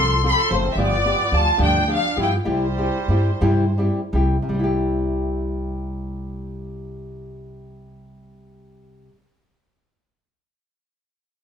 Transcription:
Already playing: upright bass C2, nylon-string guitar F3 C4 F4 A4, trumpet A4, violin section C6
0.23 nylon-string guitar F3 C4 F4 A4, trumpet A4, violin section C6
0.28 trumpet G4, violin section B5
0.36 trumpet A4, violin section C6
0.50 upright bass F#1, nylon-string guitar F3 C4 F4 A4, trumpet A3, violin section C5
0.66 trumpet C4
0.72 upright bass G1, violin section E5
0.77 nylon-string guitar G2 D3 F3 B3 F4 G4, trumpet B3, violin section D5
1.05 nylon-string guitar F3 B3 F4 G4
1.31 upright bass D2, nylon-string guitar F3 B3 F4 G4
1.35 trumpet F4, violin section A5
1.57 upright bass D2, nylon-string guitar G2 D3 F3 B3 F4 G4, trumpet D4
1.62 violin section G5
1.87 nylon-string guitar F3 B3 F4 G4, trumpet D4
1.93 violin section F5
2.16 upright bass G2, nylon-string guitar F3 B3 F4 G4, trumpet E4
2.23 violin section G5
2.45 upright bass C2, nylon-string guitar C3 G3 C4 E4 G4, trumpet G3
2.50 violin section C5
2.77 nylon-string guitar G3 C4 E4 G4
3.08 upright bass G2, nylon-string guitar G3 C4 E4 G4
3.41 upright bass G2, nylon-string guitar C3 G3 C4 E4 G4
3.78 nylon-string guitar G3 C4 E4 G4
4.13 upright bass C2, nylon-string guitar G3 C4 E4 G4
4.42 nylon-string guitar C3
4.49 upright bass C2, nylon-string guitar G3
4.54 nylon-string guitar C4
4.59 nylon-string guitar E4
4.64 nylon-string guitar G4

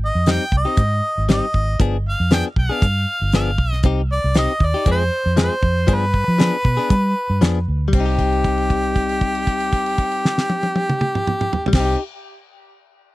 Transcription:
0.05 harmonica D#5
0.15 fingered electric bass F2
0.26 clean electric guitar G3 C4 D#4 G4, snare, closed hi-hat
0.31 harmonica G5
0.52 fingered electric bass C2, kick
0.57 harmonica D#5
0.65 clean electric guitar C4 D#4 G4
0.77 fingered electric bass G#2, kick, closed hi-hat
1.18 fingered electric bass G#1
1.29 clean electric guitar G3 C4 D#4 G4, harmonica D#5, snare, closed hi-hat
1.54 fingered electric bass G#1, kick
1.79 fingered electric bass G1, clean electric guitar F3 B3 D4 G#4, kick, closed hi-hat
2.09 harmonica F5
2.20 fingered electric bass F2
2.31 clean electric guitar F3 B3 D4 G#4, harmonica G5, snare, closed hi-hat
2.56 fingered electric bass B1, harmonica F5, kick
2.69 clean electric guitar B3 D4 G#4
2.82 fingered electric bass G2, kick, closed hi-hat
3.22 fingered electric bass G1
3.32 clean electric guitar F3 B3 D4 G#4, harmonica F5, snare, closed hi-hat
3.58 fingered electric bass B1, kick
3.73 snare
3.83 fingered electric bass C2, clean electric guitar C4 D#4 G4, kick, closed hi-hat
4.12 harmonica D5
4.24 fingered electric bass C2
4.34 clean electric guitar C4 D#4 G4, harmonica D#5, snare, closed hi-hat
4.60 fingered electric bass D#2, kick
4.65 harmonica D5
4.74 clean electric guitar D#4 G4
4.86 fingered electric bass F2, clean electric guitar F3 G#3 C4 G#4, kick, closed hi-hat
4.91 harmonica C5
5.26 fingered electric bass F2
5.37 clean electric guitar F3 G#3 C4 G#4, snare, closed hi-hat
5.42 harmonica C5
5.63 fingered electric bass F2, kick
5.87 fingered electric bass G2, clean electric guitar F3 B3 D4 G#4, kick, closed hi-hat
5.94 harmonica B4
6.14 kick
6.28 fingered electric bass F3
6.38 clean electric guitar F3 B3 D4 G#4, snare, closed hi-hat
6.65 fingered electric bass B2, kick
6.77 clean electric guitar B3 D4 G#4
6.90 fingered electric bass G3, kick, closed hi-hat
7.30 fingered electric bass G2
7.41 fingered electric bass F2, clean electric guitar F3 B3 D4 G#4, snare, closed hi-hat
7.68 fingered electric bass D2
7.88 clean electric guitar G3
7.93 fingered electric bass C2, clean electric guitar C4, harmonica G4, kick, crash
8.00 clean electric guitar D#4
8.06 clean electric guitar G4
8.19 kick, crash
8.32 crash
8.44 kick, crash
8.58 crash
8.70 kick, crash
8.83 crash
8.96 kick, crash
9.09 crash
9.21 kick, crash
9.35 crash
9.47 kick, crash
9.60 crash
9.72 kick, crash
9.86 crash
9.98 kick, crash
10.12 crash
10.25 snare
10.38 snare
10.50 high tom
10.63 high tom
10.76 high tom
10.89 mid tom
11.01 mid tom
11.15 mid tom
11.27 mid tom
11.41 mid tom
11.53 floor tom
11.66 clean electric guitar G3, floor tom
11.73 fingered electric bass C2, clean electric guitar C4, harmonica G4, kick, snare, crash
11.80 clean electric guitar D#4
11.85 clean electric guitar G4

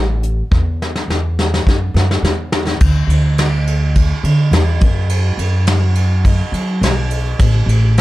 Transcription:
Already playing: upright bass A1
0.23 closed hi-hat
0.51 upright bass E2, kick, snare
0.82 snare
0.96 snare
1.08 upright bass E2, snare
1.39 snare
1.54 snare
1.67 upright bass F#2, kick, snare
1.94 upright bass F#2, snare
2.11 snare
2.22 upright bass E2, snare
2.52 snare
2.67 snare
2.80 upright bass D2, kick, crash
3.07 upright bass D2, ride
3.38 snare, ride
3.67 ride
3.95 kick, ride
4.23 upright bass D3, ride
4.51 upright bass E2, snare, ride
4.81 upright bass F#2, kick, ride
5.09 ride
5.37 upright bass F#2, ride
5.67 snare, ride
5.95 ride
6.25 kick, ride
6.52 upright bass F#3, ride
6.81 upright bass B1, snare, ride
7.11 ride
7.39 upright bass A1, kick, ride
7.66 upright bass A1, ride
7.97 ride

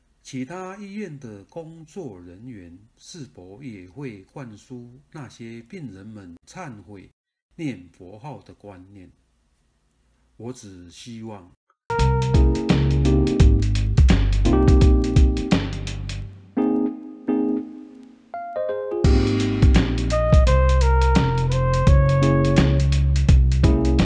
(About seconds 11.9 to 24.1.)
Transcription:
Already playing: flugelhorn A#4
11.99 upright bass C2, closed hi-hat
12.22 closed hi-hat
12.34 tine electric piano A#3 C#4 E4 G#4, kick, closed hi-hat
12.55 muted upright bass stroke, closed hi-hat
12.69 upright bass C#2, snare, closed hi-hat
12.91 closed hi-hat
13.05 tine electric piano A#3 C4 D#4 G4, closed hi-hat
13.27 muted upright bass stroke, closed hi-hat
13.40 upright bass G#1, kick, closed hi-hat
13.62 closed hi-hat
13.75 closed hi-hat
13.97 muted upright bass stroke, kick, closed hi-hat
14.09 upright bass G1, snare, closed hi-hat
14.33 closed hi-hat
14.45 upright bass C2, tine electric piano A#3 C4 D#4 F4, closed hi-hat
14.53 tine electric piano G4
14.68 kick, closed hi-hat
14.81 upright bass A#1, kick, closed hi-hat
15.04 closed hi-hat
15.16 kick, closed hi-hat
15.37 muted upright bass stroke, closed hi-hat
15.51 upright bass G1, snare, closed hi-hat
15.73 closed hi-hat
15.87 closed hi-hat
16.09 closed hi-hat
16.57 tine electric piano A#3 C4 D#4 G#4
17.28 tine electric piano A#3 C4 D#4 G#4
18.34 tine electric piano F5
18.56 tine electric piano C5 D#5
18.69 tine electric piano G#4 C5
18.91 tine electric piano F4 G#4
19.04 upright bass G#1, tine electric piano A#3 B3 D#4 G4, kick, closed hi-hat, crash
19.11 tine electric piano C4
19.27 closed hi-hat
19.40 closed hi-hat
19.62 kick, closed hi-hat
19.74 upright bass A#1, snare, closed hi-hat
19.98 closed hi-hat
20.10 flugelhorn D#5, closed hi-hat
20.32 kick, closed hi-hat
20.47 upright bass C2, flugelhorn C5, closed hi-hat
20.69 closed hi-hat
20.81 flugelhorn A#4, closed hi-hat
21.02 closed hi-hat
21.15 upright bass F1, snare, closed hi-hat
21.38 closed hi-hat
21.48 flugelhorn B4, closed hi-hat
21.53 flugelhorn C5
21.74 closed hi-hat
21.87 upright bass F#1, flugelhorn C#5, kick, closed hi-hat
22.09 closed hi-hat
22.21 tine electric piano A#3 C#4 E4 G#4, closed hi-hat
22.45 closed hi-hat
22.56 upright bass C#2, snare, closed hi-hat
22.80 closed hi-hat
22.92 closed hi-hat
23.16 closed hi-hat
23.29 upright bass C2, kick, closed hi-hat
23.52 closed hi-hat
23.63 tine electric piano G#3 C#4 E4 G#4, kick, closed hi-hat
23.70 tine electric piano A#3
23.85 closed hi-hat
23.99 upright bass G1, snare, closed hi-hat

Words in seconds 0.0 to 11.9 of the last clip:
其他医院的工作人员是否也会灌输那些病人们忏悔、念佛号的观念。我只希望